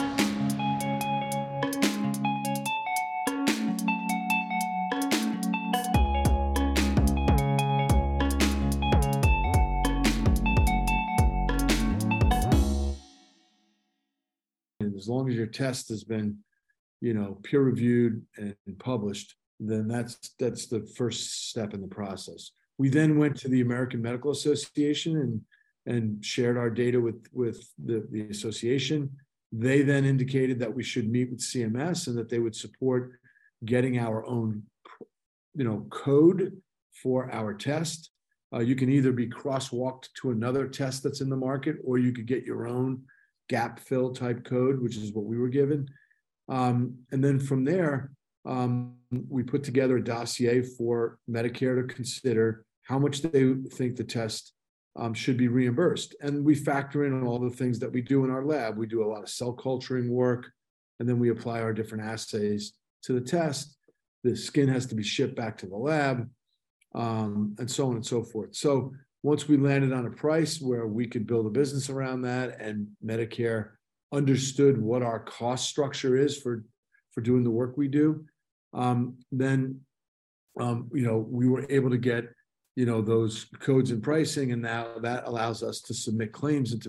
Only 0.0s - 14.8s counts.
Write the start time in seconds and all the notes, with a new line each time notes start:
Already playing: C#5 G#5, downlifter
0.00 C#4
0.19 G#3, snare, clap, closed hi-hat
0.40 C#3
0.50 closed hi-hat
0.59 G#5
0.80 C#5, closed hi-hat
1.01 G#5, closed hi-hat
1.21 C#5
1.32 closed hi-hat
1.63 C#4, cross-stick
1.73 closed hi-hat
1.83 G#3, snare, clap, closed hi-hat
1.94 closed hi-hat
2.04 C#3
2.14 closed hi-hat
2.25 G#5
2.45 C#5, closed hi-hat
2.55 closed hi-hat
2.66 A5, closed hi-hat
2.86 F#5
2.96 closed hi-hat
3.27 C#4, cross-stick, closed hi-hat
3.48 A3, snare, clap, closed hi-hat
3.68 F#3
3.79 closed hi-hat
3.88 A5
4.09 F#5, closed hi-hat
4.30 A5, closed hi-hat
4.50 F#5
4.61 closed hi-hat
4.91 C#4, cross-stick
5.02 closed hi-hat
5.12 A3, snare, clap, closed hi-hat
5.22 closed hi-hat
5.33 F#3
5.43 closed hi-hat
5.54 A5
5.73 F#5, cross-stick, open hi-hat
5.84 closed hi-hat
5.94 C#2 G#5, kick, closed hi-hat
6.14 C#5
6.25 C#2, kick, closed hi-hat
6.56 C#4, cross-stick, closed hi-hat
6.76 G#3, snare, clap, closed hi-hat
6.97 C#2 C#3, kick
7.07 closed hi-hat
7.17 G#5
7.28 C#3, kick
7.38 C#5, closed hi-hat
7.59 G#5, closed hi-hat
7.79 C#5
7.89 C#2, kick, closed hi-hat
8.20 C#4, cross-stick
8.30 closed hi-hat
8.40 G#3, snare, clap, closed hi-hat
8.51 closed hi-hat
8.62 C#3
8.72 closed hi-hat
8.82 G#5
8.92 C#3, kick
9.02 C#5, closed hi-hat
9.13 closed hi-hat
9.23 F#1 A5, kick, closed hi-hat
9.44 F#2 F#5
9.54 F#1, kick, closed hi-hat
9.85 C#4, cross-stick, closed hi-hat
10.05 A3, snare, clap, closed hi-hat
10.26 F#1 F#3, kick
10.36 closed hi-hat
10.46 A1 A5
10.57 F#1, kick
10.67 F#5, closed hi-hat
10.87 A5, closed hi-hat
11.08 F#5
11.18 F#1, kick, closed hi-hat
11.49 C#4, cross-stick
11.59 closed hi-hat
11.69 A3, snare, clap, closed hi-hat
11.80 closed hi-hat
11.90 A2 F#3
12.00 closed hi-hat
12.11 A5
12.21 F#1, kick
12.31 F#5, cross-stick, open hi-hat
12.42 C#3, closed hi-hat
12.52 C#2 G#3 C#4 E4, kick, crash